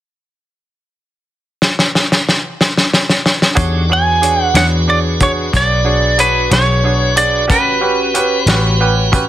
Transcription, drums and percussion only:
1.62 snare medium
1.79 snare medium
1.95 snare medium
2.12 snare medium
2.29 snare medium
2.61 snare medium
2.77 snare medium
2.93 snare medium
3.09 snare medium
3.26 snare medium
3.42 snare medium
3.56 kick loud
3.56 closed hi-hat medium
4.23 closed hi-hat medium
4.55 snare medium
4.55 closed hi-hat medium
5.20 kick medium
5.20 closed hi-hat medium
5.53 kick medium
5.53 snare soft
5.53 closed hi-hat medium
6.19 closed hi-hat medium
6.51 snare medium
6.51 closed hi-hat medium
7.17 closed hi-hat medium
7.50 kick loud
7.50 closed hi-hat medium
8.15 closed hi-hat soft
8.47 snare medium
8.47 closed hi-hat medium
9.13 kick medium
9.13 closed hi-hat medium

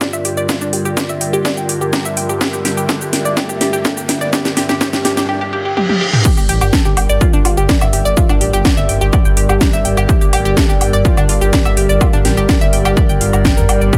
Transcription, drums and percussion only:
0.01 kick loud
0.01 snare medium
0.01 shaker medium
0.13 shaker medium
0.25 open hi-hat loud
0.25 shaker soft
0.37 shaker soft
0.49 kick loud
0.49 snare medium
0.49 shaker medium
0.61 shaker soft
0.73 open hi-hat loud
0.85 shaker soft
0.97 kick loud
0.97 snare medium
0.97 shaker medium
1.09 shaker soft
1.21 open hi-hat loud
1.21 shaker soft
1.33 shaker soft
1.45 kick loud
1.45 snare medium
1.45 shaker medium
1.57 shaker soft
1.69 open hi-hat loud
1.69 shaker soft
1.81 shaker soft
1.93 kick loud
1.93 snare medium
1.93 shaker medium
2.05 shaker medium
2.17 open hi-hat loud
2.17 shaker soft
2.29 shaker soft
2.41 kick loud
2.41 snare medium
2.41 shaker medium
2.53 shaker soft
2.65 snare medium
2.65 open hi-hat loud
2.77 shaker soft
2.89 kick loud
2.89 snare medium
2.89 shaker medium
3.01 shaker soft
3.13 snare medium
3.13 open hi-hat loud
3.13 shaker soft
3.25 shaker soft
3.37 kick loud
3.37 snare medium
3.37 shaker medium
3.49 shaker soft
3.61 snare medium
3.61 open hi-hat loud
3.61 shaker soft
3.73 shaker soft
3.85 kick loud
3.85 snare medium
3.85 shaker medium
3.97 shaker medium
4.09 snare medium
4.09 open hi-hat loud
4.09 shaker soft
4.21 shaker soft
4.33 kick loud
4.33 snare medium
4.33 shaker medium
4.45 snare medium
4.45 shaker soft
4.57 snare loud
4.57 open hi-hat loud
4.57 shaker soft
4.69 snare medium
4.69 shaker soft
4.81 kick loud
4.81 snare loud
4.81 shaker medium
4.93 snare medium
4.93 shaker soft
5.05 snare loud
5.05 open hi-hat loud
5.05 shaker soft
5.17 snare medium
5.17 shaker soft
5.77 high tom medium
5.89 high tom medium
6.13 mid tom medium
6.25 kick loud
6.25 crash loud
6.25 shaker medium
6.37 shaker soft
6.49 open hi-hat loud
6.61 low woodblock medium
6.61 shaker soft
6.73 kick loud
6.73 snare loud
6.73 shaker medium
6.85 shaker soft
6.97 open hi-hat medium
6.97 low woodblock medium
6.97 shaker soft
7.09 shaker soft
7.21 kick loud
7.21 shaker medium
7.33 shaker soft
7.45 open hi-hat loud
7.45 low woodblock medium
7.45 shaker soft
7.57 shaker soft
7.69 kick loud
7.69 snare loud
7.69 shaker medium
7.81 low woodblock medium
7.81 shaker medium
7.93 open hi-hat loud
7.93 shaker soft
8.05 shaker soft
8.17 kick loud
8.17 shaker medium
8.29 low woodblock medium
8.29 shaker soft
8.41 open hi-hat loud
8.53 shaker soft
8.65 kick loud
8.65 snare loud
8.65 low woodblock medium
8.65 shaker medium
8.77 shaker soft
8.89 open hi-hat medium
8.89 shaker soft
9.01 shaker soft
9.13 kick loud
9.13 low woodblock soft
9.13 shaker medium
9.25 shaker soft
9.37 open hi-hat loud
9.37 shaker soft
9.49 low woodblock medium
9.49 shaker soft
9.61 kick loud
9.61 snare loud
9.61 shaker medium
9.73 shaker medium
9.85 open hi-hat loud
9.85 shaker soft
9.97 low woodblock soft
9.97 shaker soft
10.09 kick loud
10.09 shaker medium
10.21 shaker soft
10.33 open hi-hat loud
10.33 low woodblock medium
10.45 shaker soft
10.57 kick loud
10.57 snare loud
10.57 shaker medium
10.69 shaker soft
10.81 open hi-hat loud
10.81 low woodblock medium
10.81 shaker soft
10.93 shaker soft
11.05 kick loud
11.05 shaker medium
11.17 low woodblock medium
11.17 shaker soft
11.29 open hi-hat loud
11.29 shaker soft
11.41 shaker soft
11.53 kick loud
11.53 snare loud
11.53 shaker medium
11.65 low woodblock medium
11.65 shaker medium
11.77 open hi-hat loud
11.77 shaker soft
11.89 shaker soft
12.01 kick loud
12.01 low woodblock medium
12.01 shaker medium
12.13 shaker soft
12.25 snare medium
12.25 open hi-hat loud
12.37 shaker soft
12.49 kick loud
12.49 snare loud
12.49 low woodblock medium
12.49 shaker medium
12.61 shaker soft
12.73 open hi-hat loud
12.73 shaker soft
12.85 low woodblock medium
12.85 shaker soft
12.97 kick loud
12.97 shaker medium
13.09 shaker soft
13.21 open hi-hat loud
13.21 shaker soft
13.33 low woodblock soft
13.33 shaker soft
13.45 kick loud
13.45 snare loud
13.45 shaker medium
13.57 shaker medium
13.69 open hi-hat medium
13.69 low woodblock medium
13.69 shaker soft
13.81 shaker soft
13.93 kick loud
13.93 shaker medium

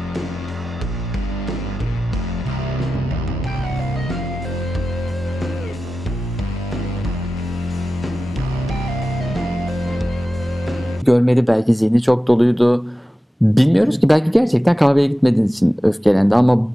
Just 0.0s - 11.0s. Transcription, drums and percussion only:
0.14 snare loud
0.14 crash loud
0.48 crash medium
0.81 kick loud
0.81 crash medium
1.14 kick loud
1.14 crash medium
1.47 snare loud
1.47 crash medium
1.80 kick loud
1.80 crash medium
2.13 kick loud
2.13 crash medium
2.46 crash medium
2.80 snare medium
2.95 high tom medium
3.11 mid tom loud
3.28 floor tom loud
3.44 kick loud
3.44 open hi-hat medium
3.76 open hi-hat medium
4.09 snare loud
4.09 open hi-hat medium
4.42 open hi-hat medium
4.74 kick loud
4.74 open hi-hat medium
5.08 open hi-hat medium
5.41 snare loud
5.41 open hi-hat medium
5.73 open hi-hat medium
6.06 kick loud
6.06 open hi-hat medium
6.39 kick loud
6.39 open hi-hat medium
6.71 snare loud
6.71 open hi-hat medium
7.04 kick loud
7.04 open hi-hat medium
7.22 snare soft
7.37 open hi-hat medium
7.70 open hi-hat medium
8.03 snare loud
8.03 open hi-hat medium
8.36 kick loud
8.36 open hi-hat medium
8.68 kick loud
8.68 open hi-hat medium
9.02 open hi-hat medium
9.19 snare soft
9.35 snare loud
9.35 open hi-hat medium
9.68 open hi-hat medium
9.86 snare soft
10.01 kick loud
10.01 open hi-hat medium
10.34 open hi-hat medium
10.66 snare loud
10.66 open hi-hat medium

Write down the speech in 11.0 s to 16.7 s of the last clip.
görmedi, belki zihni çok doluydu. Bilmiyoruz ki belki gerçekten kahveye gitmediğiniz için öfkelendi ama